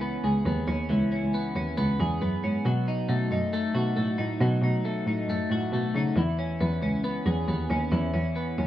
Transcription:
0.00 0.88 E3 medium
0.00 0.46 B3 medium
0.00 0.66 C#4 medium
0.00 0.24 G#4 medium
0.24 0.43 C#2 loud
0.24 1.99 G#4 medium
0.46 0.65 D#2 loud
0.46 1.34 B3 medium
0.68 0.86 D#2 loud
0.68 1.11 C#4 medium
0.90 1.09 C#2 loud
0.90 2.65 E3 medium
1.12 1.55 C#4 medium
1.23 1.51 C#2 medium
1.34 1.77 B3 medium
1.56 1.74 D#2 medium
1.56 2.42 C#4 medium
1.77 1.96 C#2 loud
1.77 2.21 B3 medium
2.00 2.18 E2 loud
2.00 2.70 G#4 medium
2.22 2.40 F#2 loud
2.22 3.08 B3 medium
2.44 2.62 G#2 medium
2.44 2.70 C#4 medium
2.65 3.03 B2 loud
2.65 4.40 F#3 medium
2.88 3.30 D#4 medium
3.09 3.28 B2 loud
3.09 3.52 A3 medium
3.31 3.59 F#2 loud
3.31 4.17 D#4 medium
3.53 3.95 A3 medium
3.75 3.93 B2 loud
3.75 5.50 F#4 medium
3.96 4.16 A2 medium
3.96 4.84 A3 medium
4.18 4.40 A2 loud
4.18 4.62 D#4 medium
4.41 4.59 B2 loud
4.41 6.17 F#3 medium
4.62 5.00 B2 loud
4.62 5.06 D#4 medium
4.85 5.29 A3 medium
5.06 5.25 A2 medium
5.06 5.95 D#4 medium
5.28 5.47 F#2 medium
5.28 5.72 A3 medium
5.50 5.69 A2 loud
5.50 6.21 F#4 medium
5.73 5.91 B2 medium
5.73 6.21 A3 medium
5.94 6.13 C#3 medium
5.94 6.21 D#4 medium
6.16 6.53 E2 loud
6.16 7.91 E3 medium
6.39 6.82 C#4 medium
6.60 6.79 E2 loud
6.60 7.03 B3 medium
6.82 7.10 C#2 loud
6.82 7.70 C#4 medium
7.04 7.47 B3 medium
7.26 7.45 E2 loud
7.26 8.67 G#4 medium
7.48 7.67 D#2 medium
7.48 8.34 B3 medium
7.70 7.89 D#2 loud
7.70 8.13 C#4 medium
7.92 8.11 E2 loud
7.92 8.67 E3 medium
8.14 8.51 E2 medium
8.14 8.58 C#4 medium
8.36 8.67 B3 medium
8.58 8.67 D#2 loud
8.58 8.67 C#4 medium

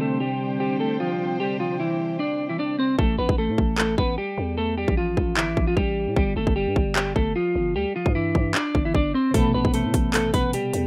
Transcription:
0.00 2.94 C3 medium
0.00 2.93 D3 medium
0.00 2.95 G3 medium
0.00 0.18 A3 medium
0.00 2.96 C4 medium
0.00 2.95 D4 medium
0.00 2.95 G4 medium
0.00 0.17 A4 medium
0.00 2.95 C5 medium
0.00 2.95 G5 medium
0.20 0.58 G3 medium
0.20 0.58 G4 medium
0.60 0.77 G3 medium
0.60 0.77 G4 medium
0.80 0.97 A3 medium
0.80 0.96 A4 medium
1.00 1.38 F3 medium
1.00 1.37 F4 medium
1.40 1.57 G3 medium
1.40 1.56 G4 medium
1.60 1.77 F3 medium
1.60 1.76 F4 medium
1.80 2.17 E3 medium
1.80 2.17 E4 medium
2.19 2.48 D4 medium
2.19 2.48 D5 medium
2.49 2.58 E3 medium
2.49 2.57 E4 medium
2.59 2.75 D4 medium
2.59 2.76 D5 medium
2.79 2.95 C4 loud
2.79 2.96 C5 medium
2.99 3.18 A1 loud
2.99 3.15 A3 medium
2.99 3.15 A4 loud
2.99 kick loud
3.18 3.29 A1 loud
3.18 3.35 B3 medium
3.18 3.35 B4 medium
3.29 3.50 A1 loud
3.29 kick loud
3.38 3.76 A3 medium
3.38 3.76 A4 medium
3.49 3.58 A2 loud
3.58 3.96 A1 loud
3.58 kick loud
3.78 3.95 A3 medium
3.78 3.94 A4 medium
3.78 clap loud
3.98 4.17 A1 loud
3.98 4.15 B3 medium
3.98 4.14 B4 medium
3.98 kick medium
4.18 4.56 G3 medium
4.18 4.55 G4 medium
4.38 4.86 E2 loud
4.58 4.74 A3 medium
4.58 4.74 A4 medium
4.78 4.94 G3 medium
4.78 4.94 G4 medium
4.88 5.16 A1 loud
4.88 kick loud
4.97 5.35 F3 medium
4.97 5.35 F4 medium
5.17 5.38 A1 loud
5.17 kick loud
5.37 5.49 G1 loud
5.37 5.66 E3 medium
5.37 5.66 E4 medium
5.37 clap loud
5.48 5.56 A1 loud
5.57 5.76 A1 loud
5.57 kick medium
5.67 5.76 F3 medium
5.67 5.75 F4 medium
5.77 6.09 A1 loud
5.77 6.14 G3 medium
5.77 6.14 G4 medium
5.77 kick loud
6.07 6.16 A2 loud
6.16 6.36 G1 loud
6.16 6.33 G3 medium
6.16 6.33 G4 medium
6.16 kick loud
6.36 6.46 G1 loud
6.36 6.53 A3 medium
6.36 6.53 A4 medium
6.47 6.68 G1 loud
6.47 kick loud
6.56 6.94 G3 medium
6.56 6.93 G4 medium
6.67 6.76 G2 loud
6.76 7.14 G1 loud
6.76 kick loud
6.96 7.13 G3 medium
6.96 7.12 G4 medium
6.96 clap loud
7.16 7.35 G1 loud
7.16 7.33 A3 medium
7.16 7.32 A4 medium
7.16 kick medium
7.36 7.73 F3 medium
7.36 7.73 F4 medium
7.55 7.77 G1 loud
7.75 7.85 D2 loud
7.75 7.92 G3 medium
7.75 7.92 G4 medium
7.96 8.12 F3 medium
7.96 8.12 F4 medium
8.06 8.34 G2 loud
8.06 kick loud
8.15 8.53 E3 medium
8.15 8.52 E4 medium
8.35 8.54 G2 loud
8.35 kick medium
8.55 8.83 D4 medium
8.55 8.84 D5 medium
8.55 clap loud
8.75 8.94 G1 loud
8.75 kick medium
8.85 8.93 E3 medium
8.85 8.93 E4 medium
8.95 9.14 G1 loud
8.95 9.11 D4 medium
8.95 9.12 D5 medium
8.95 kick loud
9.14 9.31 C4 loud
9.14 9.31 C5 medium
9.31 9.53 A1 loud
9.31 10.86 B2 medium
9.31 10.86 C3 medium
9.31 9.51 A4 loud
9.31 kick loud
9.31 closed hi-hat medium
9.35 10.86 A3 medium
9.35 9.51 A3 medium
9.35 10.86 B3 medium
9.54 9.64 A1 loud
9.54 9.71 B3 medium
9.54 9.71 B4 medium
9.65 9.86 A1 loud
9.65 kick medium
9.74 10.12 A3 medium
9.74 10.11 A4 medium
9.74 closed hi-hat medium
9.85 9.93 A2 loud
9.94 10.32 A1 loud
9.94 kick loud
9.94 closed hi-hat medium
10.14 10.31 A3 medium
10.14 10.30 A4 medium
10.14 clap loud
10.14 closed hi-hat medium
10.34 10.53 A1 loud
10.34 10.51 B3 medium
10.34 10.50 B4 medium
10.34 kick medium
10.34 closed hi-hat medium
10.53 10.86 G3 medium
10.53 10.86 G4 medium
10.53 closed hi-hat medium
10.73 10.86 E2 loud
10.73 closed hi-hat medium

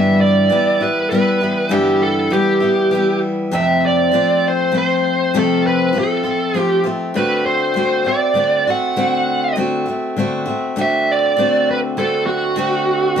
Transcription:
0.00 0.50 G2 medium
0.00 0.50 D3 medium
0.00 0.48 E3 medium
0.00 0.49 G3 medium
0.00 0.51 B3 medium
0.00 0.51 E4 medium
0.00 0.21 E5 medium
0.21 0.83 D5 medium
0.50 0.80 E3 soft
0.50 0.81 G3 medium
0.50 0.80 B3 medium
0.50 0.79 E4 medium
0.81 1.10 E3 soft
0.81 1.10 G3 soft
0.81 1.11 B3 soft
0.81 1.11 E4 soft
0.81 1.09 B4 medium
1.10 1.41 E3 soft
1.10 1.41 G3 medium
1.10 1.40 B3 medium
1.10 1.73 B4 medium
1.14 1.40 E4 medium
1.41 1.70 E3 soft
1.41 1.70 G3 soft
1.41 1.70 B3 soft
1.41 1.70 E4 soft
1.69 2.31 G2 medium
1.69 2.31 D3 medium
1.69 2.29 E3 medium
1.69 2.31 G3 medium
1.69 2.32 B3 medium
1.69 2.32 E4 medium
1.69 2.03 G4 medium
2.02 2.33 A4 medium
2.30 2.61 E3 medium
2.30 2.61 G3 medium
2.30 2.61 B3 medium
2.30 2.59 E4 medium
2.30 3.19 G4 medium
2.60 2.90 E3 soft
2.60 2.91 G3 soft
2.60 2.92 B3 soft
2.60 2.91 E4 soft
2.91 3.52 E3 medium
2.91 3.53 G3 medium
2.91 3.53 B3 medium
2.91 3.54 E4 medium
3.51 4.13 F2 medium
3.51 4.13 C3 medium
3.51 4.10 F3 medium
3.51 4.13 A3 medium
3.51 4.14 C4 medium
3.51 4.14 F4 medium
3.51 3.85 E5 medium
3.86 4.47 D5 medium
4.12 4.70 F3 medium
4.12 4.72 A3 medium
4.12 4.74 C4 medium
4.12 4.73 F4 medium
4.48 4.74 C5 medium
4.72 5.33 F3 medium
4.72 5.35 A3 medium
4.72 5.36 C4 medium
4.72 5.35 F4 medium
4.78 5.38 C5 medium
5.34 5.95 F2 medium
5.34 5.95 C3 medium
5.34 5.92 F3 medium
5.34 5.94 A3 medium
5.34 5.95 C4 medium
5.34 5.95 F4 medium
5.39 5.66 A4 medium
5.67 5.97 B4 medium
5.93 6.24 F3 medium
5.93 6.24 A3 medium
5.93 6.23 C4 medium
5.93 6.22 F4 medium
5.99 6.59 A4 medium
6.23 6.53 F3 soft
6.23 6.54 A3 soft
6.23 6.55 C4 soft
6.23 6.55 F4 soft
6.54 6.85 F3 medium
6.54 6.85 A3 medium
6.54 6.84 C4 medium
6.54 6.82 F4 medium
6.59 6.84 G4 medium
6.84 7.14 F3 soft
6.84 7.14 A3 soft
6.84 7.15 C4 soft
6.84 7.15 F4 medium
7.14 7.74 D3 medium
7.14 7.75 A3 medium
7.14 7.76 C4 medium
7.14 7.76 F#4 medium
7.14 7.46 B4 medium
7.46 8.07 C5 medium
7.74 8.05 D3 soft
7.74 8.06 A3 medium
7.74 8.05 C4 medium
7.74 8.03 F#4 medium
8.04 8.34 A3 soft
8.04 8.35 C4 soft
8.04 8.36 F#4 soft
8.04 8.69 D5 medium
8.34 8.65 D3 soft
8.34 8.66 A3 medium
8.34 8.66 C4 medium
8.34 8.66 F#4 medium
8.67 8.96 A3 soft
8.67 8.96 C4 soft
8.67 8.97 F#4 soft
8.67 9.55 F#5 medium
8.96 9.55 D3 medium
8.96 9.56 A3 medium
8.96 9.57 C4 medium
8.96 9.58 F#4 medium
9.56 9.87 D3 medium
9.56 9.87 A3 medium
9.56 9.87 C4 medium
9.56 9.84 F#4 medium
9.86 10.16 A3 soft
9.86 10.17 C4 soft
9.86 10.17 F#4 soft
10.16 10.47 D3 medium
10.16 10.48 A3 medium
10.16 10.46 C4 medium
10.16 10.44 F#4 medium
10.46 10.76 A3 soft
10.46 10.77 C4 soft
10.46 10.77 F#4 medium
10.76 11.36 D3 medium
10.76 11.37 A3 medium
10.76 11.38 C4 medium
10.76 11.38 F#4 medium
10.81 11.10 E5 medium
11.12 11.70 D5 medium
11.37 11.96 D3 medium
11.37 11.97 A3 medium
11.37 11.98 C4 medium
11.37 11.99 F#4 medium
11.71 11.78 B4 medium
11.97 12.55 D3 medium
11.97 12.56 A3 medium
11.97 12.57 C4 medium
11.97 12.57 F#4 medium
11.97 12.26 A4 medium
12.27 13.20 F#4 medium
12.56 13.15 D3 medium
12.56 13.16 A3 medium
12.56 13.17 C4 medium
12.56 13.18 F#4 medium
13.16 13.20 D3 medium

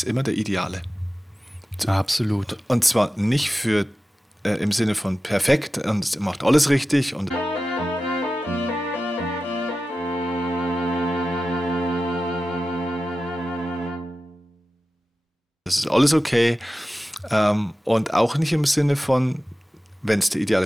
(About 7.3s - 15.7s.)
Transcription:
7.30 7.68 F2 medium
7.30 7.55 A4 soft
7.35 7.58 D#4 soft
7.35 7.57 D#4 soft
7.54 7.81 C4 soft
7.54 7.80 F4 soft
7.54 7.78 C5 soft
7.77 8.35 F2 medium
7.77 8.00 D#4 soft
7.77 8.01 D#4 soft
7.77 7.99 A4 soft
7.99 8.25 C4 soft
7.99 8.24 F4 soft
7.99 8.24 C5 soft
8.22 8.45 D#4 soft
8.22 8.46 D#4 soft
8.22 8.45 A4 soft
8.45 9.07 F2 medium
8.45 8.71 A#3 soft
8.45 8.70 F4 soft
8.45 8.70 D5 soft
8.69 8.97 D4 soft
8.69 8.96 D4 soft
8.69 8.95 A#4 soft
8.94 9.20 A#3 soft
8.94 9.22 F4 soft
8.94 9.19 D5 soft
9.18 9.85 F2 soft
9.18 9.43 D4 soft
9.18 9.45 D4 soft
9.18 9.42 A#4 soft
9.43 9.71 A#3 soft
9.43 9.72 F4 soft
9.43 9.70 D5 soft
9.68 9.95 D4 soft
9.68 9.97 D4 soft
9.68 9.94 A#4 soft
9.95 13.87 F2 soft
9.95 13.86 C4 soft
9.95 13.87 F4 soft
9.95 13.86 A4 soft

